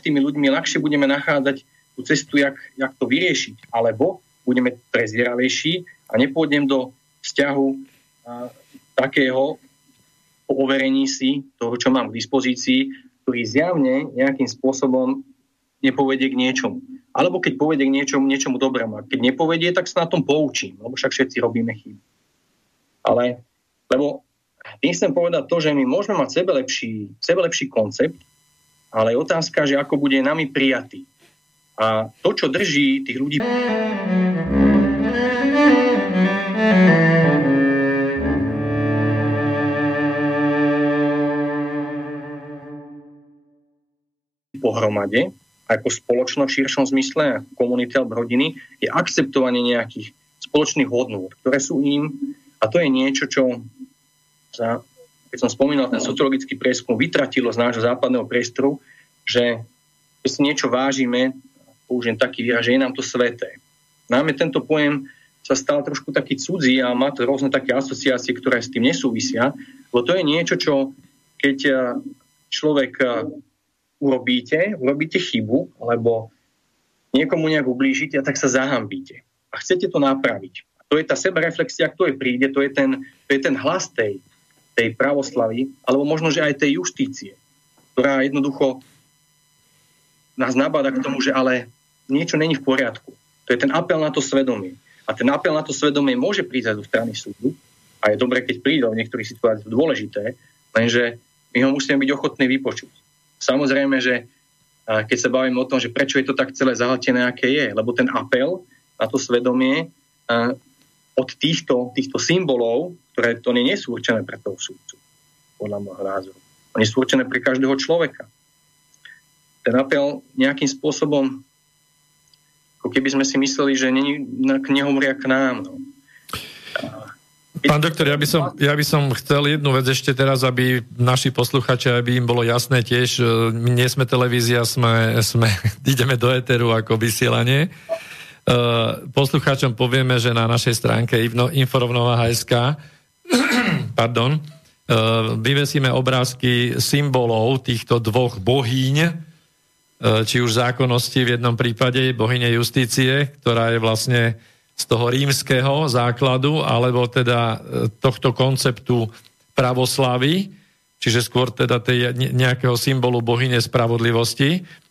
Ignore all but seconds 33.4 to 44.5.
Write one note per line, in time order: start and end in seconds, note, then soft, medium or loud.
33.43 33.67 B3 medium
33.68 33.93 A3 medium
33.94 34.06 G3 medium
34.08 34.33 F#3 medium
34.34 34.47 E3 medium
34.49 34.74 C#2 loud
34.74 35.00 G3 medium
35.01 35.13 A3 loud
35.12 35.39 B3 medium
35.41 35.54 C#4 loud
35.54 35.68 D4 loud
35.69 35.97 B3 medium
35.96 36.11 G3 medium
36.11 36.25 F#3 loud
36.24 36.56 G3 medium
36.55 36.71 A3 loud
36.71 36.88 F#3 loud
36.88 37.23 E3 loud
37.24 37.42 D3 medium
37.43 38.21 C#3 medium
38.21 38.45 D2 medium
38.44 39.98 A2 medium
38.44 42.65 D3 medium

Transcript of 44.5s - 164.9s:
pohromade, ako spoločno v širšom zmysle, ako komunity alebo rodiny, je akceptovanie nejakých spoločných hodnôt, ktoré sú im, a to je niečo, čo sa, keď som spomínal ten sociologický prieskum, vytratilo z nášho západného priestoru, že keď si niečo vážime, použijem taký výraz, že je nám to sveté. Náme tento pojem sa stal trošku taký cudzí a má to rôzne také asociácie, ktoré s tým nesúvisia, lebo to je niečo, čo keď človek urobíte, urobíte chybu, alebo niekomu nejak ublížite a tak sa zahambíte. A chcete to napraviť. A to je tá sebareflexia, kto je príde, to je ten, to je ten hlas tej, tej pravoslavy, alebo možno, že aj tej justície, ktorá jednoducho nás nabáda k tomu, že ale niečo není v poriadku. To je ten apel na to svedomie. A ten apel na to svedomie môže prísť aj zo strany súdu. A je dobré, keď príde v niektorých situáciách dôležité, lenže my ho musíme byť ochotní vypočuť. Samozrejme, že keď sa bavíme o tom, že prečo je to tak celé zahltené, aké je, lebo ten apel na to svedomie od týchto, týchto symbolov, ktoré to nie sú určené pre toho súdcu, podľa môjho názoru. Oni sú určené pre každého človeka. Ten apel nejakým spôsobom, ako keby sme si mysleli, že nehovoria k nám. No. Pán doktor, ja by, som, ja by som chcel jednu vec ešte teraz, aby naši posluchači, aby im bolo jasné tiež, my nie sme televízia, sme, sme ideme do Eteru ako vysielanie. Uh, poslucháčom povieme, že na našej stránke inforovnova.sk pardon, uh, vyvesíme obrázky symbolov týchto dvoch bohýň, uh, či už zákonnosti v jednom prípade, bohyne justície, ktorá je vlastne z toho rímskeho základu, alebo teda e, tohto konceptu pravoslavy, čiže skôr teda tej nejakého symbolu bohyne spravodlivosti.